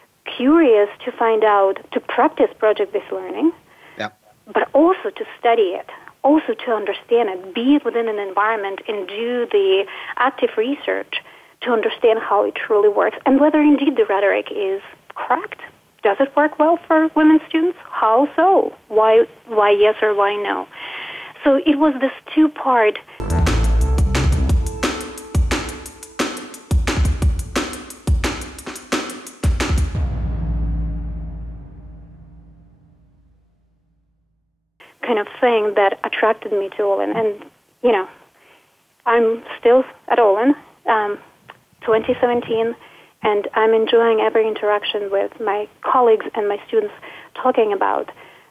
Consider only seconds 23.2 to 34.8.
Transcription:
Already playing: ambient pad E4 A4 A5
23.30 detuned saw bass E2, closed hi-hat
23.39 kick
23.47 detuned saw bass A1, snare, closed hi-hat
23.64 closed hi-hat
23.81 detuned saw bass C2, closed hi-hat
23.98 kick, closed hi-hat
24.15 snare, closed hi-hat
24.24 kick
24.32 kick, closed hi-hat
24.49 kick, closed hi-hat
24.67 closed hi-hat
24.84 snare, closed hi-hat
25.01 closed hi-hat
25.18 closed hi-hat
25.35 kick, closed hi-hat
25.52 snare, closed hi-hat
25.69 closed hi-hat
25.86 closed hi-hat
26.03 closed hi-hat
26.20 snare, closed hi-hat
26.37 closed hi-hat
26.54 closed hi-hat
26.71 kick, closed hi-hat
26.88 snare, closed hi-hat
26.97 kick
27.05 kick, closed hi-hat
27.22 kick, closed hi-hat
27.39 closed hi-hat
27.56 snare, closed hi-hat
27.73 closed hi-hat
27.90 closed hi-hat
28.07 kick, closed hi-hat
28.24 snare, closed hi-hat
28.41 closed hi-hat
28.59 closed hi-hat
28.67 snare
28.76 closed hi-hat
28.93 snare, closed hi-hat
29.10 closed hi-hat
29.27 closed hi-hat
29.44 kick, snare, closed hi-hat
29.61 snare, closed hi-hat
29.69 kick
29.78 kick, closed hi-hat
29.95 impact

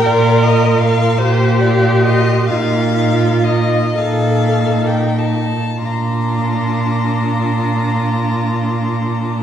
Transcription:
Already playing: viola A#4
0.06 cello A#2, violin F4 D5
0.42 violin F4 D#5
0.79 violin F4 F5
1.18 cello A#2, viola G4, violin C5
1.22 violin F4
1.60 violin F4 D5
2.03 violin F4 D#5
2.47 cello A#2, violin D#4 F5, viola F4
2.96 violin D#4
3.44 violin D#4 D#5
3.97 cello A#2, violin D#4 F5, viola A4
4.55 violin D#4
4.86 violin G5
5.17 violin D#4 A5
5.81 cello A#2, viola D4, violin F4 A#5

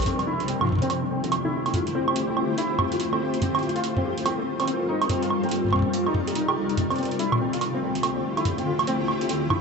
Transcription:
0.02 ambient pad D3 A3 F4 G4 C5, closed hi-hat
0.06 felt piano C4, ambient pad E4, closed hi-hat, mid tom
0.19 closed hi-hat, high woodblock
0.27 felt piano E4
0.40 closed hi-hat
0.48 felt piano C4, closed hi-hat
0.61 felt piano F4, mid tom, high woodblock
0.63 mid tom
0.65 mid tom
0.67 mid tom
0.69 mid tom
0.72 mid tom
0.75 mid tom
0.79 felt piano C4, closed hi-hat, mid tom
0.90 felt piano C4, closed hi-hat, high woodblock
1.11 felt piano C4
1.24 felt piano C4, closed hi-hat
1.32 closed hi-hat, high woodblock
1.45 felt piano E4
1.66 felt piano C4, closed hi-hat, high woodblock
1.74 felt piano F4, closed hi-hat, mid tom
1.87 closed hi-hat
1.95 felt piano C4
2.08 felt piano C4, high woodblock
2.16 closed hi-hat
2.29 felt piano C4
2.37 felt piano C4, high woodblock
2.58 felt piano E4, closed hi-hat
2.79 felt piano C4, mid tom, high woodblock
2.92 felt piano F4, closed hi-hat
3.00 closed hi-hat
3.13 felt piano C4, high woodblock
3.21 ambient pad G3, felt piano C4
3.34 closed hi-hat
3.42 felt piano C4, closed hi-hat, mid tom
3.55 felt piano C4, closed hi-hat, high woodblock
3.59 closed hi-hat
3.63 closed hi-hat
3.69 closed hi-hat
3.76 felt piano F4, closed hi-hat
3.84 closed hi-hat
3.97 felt piano C4, mid tom
4.05 felt piano G4
4.18 closed hi-hat
4.26 felt piano C4, closed hi-hat, high woodblock
4.39 felt piano C4
4.60 felt piano C4, closed hi-hat, high woodblock
4.62 high woodblock
4.64 high woodblock
4.66 felt piano C4, closed hi-hat, high woodblock
4.89 ambient pad C3 D#4 A#4 D5, felt piano D#4
5.02 closed hi-hat, high woodblock
5.09 felt piano C4, closed hi-hat, mid tom
5.23 felt piano F4, closed hi-hat
5.30 high woodblock
5.43 felt piano C4, closed hi-hat
5.49 closed hi-hat
5.51 felt piano C4, closed hi-hat
5.56 closed hi-hat
5.65 mid tom
5.67 mid tom
5.69 mid tom
5.71 felt piano C4, mid tom
5.73 mid tom, high woodblock
5.76 mid tom
5.79 mid tom
5.82 felt piano C4, mid tom
5.94 closed hi-hat
6.07 felt piano D#4, high woodblock
6.14 mid tom
6.27 felt piano G4, closed hi-hat
6.35 felt piano D#4, closed hi-hat
6.48 felt piano G4, high woodblock
6.56 felt piano D#4
6.69 felt piano D#4, closed hi-hat
6.77 ambient pad D3 A3 E4 F4 G4 C5, closed hi-hat, mid tom
6.90 felt piano C4, closed hi-hat, high woodblock
6.96 felt piano C4, closed hi-hat
6.98 closed hi-hat
7.03 closed hi-hat
7.05 closed hi-hat
7.11 closed hi-hat
7.19 felt piano E4, closed hi-hat
7.32 mid tom, high woodblock
7.40 felt piano C4
7.53 felt piano F4, closed hi-hat
7.61 closed hi-hat, high woodblock
7.74 felt piano C4
7.82 felt piano C4
7.95 closed hi-hat
8.03 felt piano C4, closed hi-hat, high woodblock
8.16 felt piano C4
8.37 felt piano E4, closed hi-hat, high woodblock
8.45 closed hi-hat, mid tom
8.58 felt piano C4, closed hi-hat
8.66 felt piano F4
8.79 closed hi-hat, high woodblock
8.87 felt piano C4, closed hi-hat
9.00 felt piano C4
9.08 high woodblock
9.21 felt piano C4, closed hi-hat
9.29 felt piano C4, closed hi-hat
9.50 felt piano E4, mid tom, high woodblock

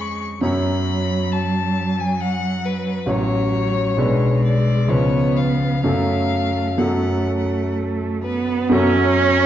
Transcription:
Already playing: grand piano F2 G#3 C#4 C#5, cello G#3
0.01 violin C#6
0.41 grand piano F#2 F#3 C#4 C#5, cello F#3, violin B5
1.32 violin A5
2.00 violin G#5
2.20 violin F#5
2.65 violin B4
3.06 grand piano A1 F#3 C#4 C#5, violin C#5
3.10 cello F#3
3.97 grand piano B1 G#3 D4 B4, cello G#3
4.44 violin D5
4.88 grand piano C#2 F3 C#4 B4, cello B3, violin C#5
5.36 violin F5
5.83 grand piano F#2 F#3 C#4 A4, cello A3, violin F5
6.78 grand piano F#2 F#3 C#4 A4, cello A3, violin F#5
8.22 cello B3, violin B4
8.69 grand piano F#2 F#3 F#4 A4, cello C#4, violin C#5

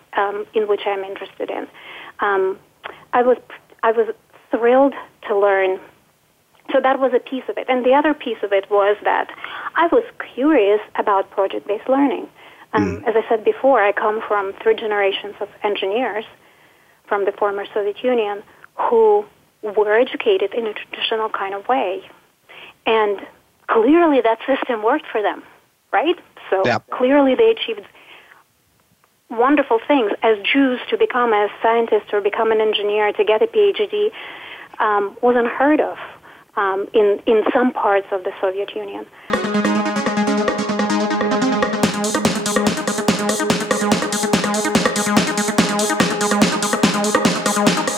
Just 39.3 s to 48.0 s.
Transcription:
Already playing: synth texture G#3 G#4
39.33 acid bass G#3, supersaw synth F#4, cross-stick
39.44 supersaw synth G#3, acid bass A3
39.54 acid bass G#3, supersaw synth G#3
39.65 acid bass G#3, supersaw synth D#4, cross-stick
39.75 supersaw synth G#3, acid bass A3
39.85 supersaw synth G#3, acid bass D#4
39.96 acid bass G#3, supersaw synth C#4
40.06 supersaw synth G#3, acid bass A3, cross-stick
40.17 acid bass G#3, supersaw synth G#3
40.27 acid bass G#3, supersaw synth C#4
40.37 supersaw synth G#3, acid bass A3
40.48 supersaw synth G#3, acid bass D#4, cross-stick
40.58 acid bass G#3, supersaw synth C#4
40.69 supersaw synth G#3, acid bass A3
40.79 supersaw synth G#3, acid bass G#3, cross-stick
40.90 acid bass G#3, supersaw synth D#4
41.00 supersaw synth G#3, acid bass A3, swell
41.10 supersaw synth G#3, acid bass D#4
41.21 cross-stick
41.31 supersaw synth G#3, acid bass C4
41.42 acid bass G#3, supersaw synth C4
41.52 acid bass G#3, supersaw synth G#3
41.62 acid bass G#3, supersaw synth G#3, cross-stick
41.73 supersaw synth G#3, acid bass A3
41.83 synth texture G#3 G#4, acid bass G#3, kick, snare, closed hi-hat
41.94 acid bass G#3, closed hi-hat
42.04 acid bass A3, open hi-hat
42.15 acid bass D#4, cross-stick, closed hi-hat
42.25 acid bass G#3, kick, snare, closed hi-hat
42.35 acid bass A3, closed hi-hat
42.46 acid bass G#3, open hi-hat
42.56 acid bass G#3, cross-stick
42.67 acid bass A3, kick, snare, closed hi-hat
42.77 acid bass D#4, closed hi-hat
42.87 acid bass G#3, cross-stick, open hi-hat
42.98 acid bass A3, closed hi-hat
43.08 acid bass G#3, kick, snare, closed hi-hat
43.19 acid bass G#3, closed hi-hat
43.29 acid bass A3, cross-stick, open hi-hat
43.40 acid bass D#4
43.50 acid bass G#3, kick, snare, closed hi-hat
43.60 acid bass A3, closed hi-hat
43.71 acid bass G#3, cross-stick, open hi-hat
43.81 acid bass G#3, closed hi-hat
43.92 acid bass A3, kick, snare, closed hi-hat
44.02 acid bass D#4, cross-stick, closed hi-hat
44.12 acid bass G#3, open hi-hat
44.23 acid bass A3, closed hi-hat
44.33 acid bass G#3, kick, snare, closed hi-hat
44.44 acid bass G#3, cross-stick, closed hi-hat
44.54 acid bass A3, open hi-hat
44.65 acid bass D#4, closed hi-hat
44.75 acid bass G#3, kick, snare, closed hi-hat
44.85 acid bass A3, cross-stick, closed hi-hat
44.96 acid bass G#3, open hi-hat
45.06 acid bass G#3, closed hi-hat
45.17 acid bass A3, kick, cross-stick, snare, closed hi-hat
45.27 acid bass D#4, closed hi-hat
45.38 acid bass G#3, open hi-hat
45.48 acid bass A3, closed hi-hat
45.58 acid bass G#3, kick, cross-stick, snare, closed hi-hat
45.69 acid bass G#3, closed hi-hat
45.79 acid bass A3, open hi-hat
45.90 acid bass D#4, closed hi-hat
46.00 acid bass G#3, kick, cross-stick, snare, closed hi-hat
46.10 acid bass A3, closed hi-hat
46.21 acid bass G#3, open hi-hat
46.31 acid bass G#3, cross-stick, closed hi-hat
46.42 acid bass A3, kick, snare, closed hi-hat
46.52 acid bass D#4, closed hi-hat
46.62 acid bass G#3, open hi-hat
46.73 acid bass A3, cross-stick, closed hi-hat
46.83 acid bass G#3, kick, snare, closed hi-hat
46.94 acid bass G#3, closed hi-hat
47.04 acid bass A3, open hi-hat
47.15 acid bass D#4, cross-stick
47.25 acid bass G#3, kick, snare, closed hi-hat
47.35 acid bass A3, closed hi-hat
47.46 acid bass G#3, cross-stick, open hi-hat
47.56 acid bass G#3, closed hi-hat
47.67 acid bass A3, kick, snare, closed hi-hat
47.77 acid bass D#4, closed hi-hat
47.87 cross-stick, open hi-hat

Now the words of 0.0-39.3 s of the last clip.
um, in which I'm interested in. Um, I was, I was thrilled to learn so that was a piece of it. And the other piece of it was that I was curious about project based learning. Um, mm. As I said before, I come from three generations of engineers from the former Soviet Union who were educated in a traditional kind of way. And clearly that system worked for them, right? So yeah. clearly they achieved wonderful things as Jews to become a scientist or become an engineer to get a PhD um, was unheard of um, in in some parts of the Soviet Union.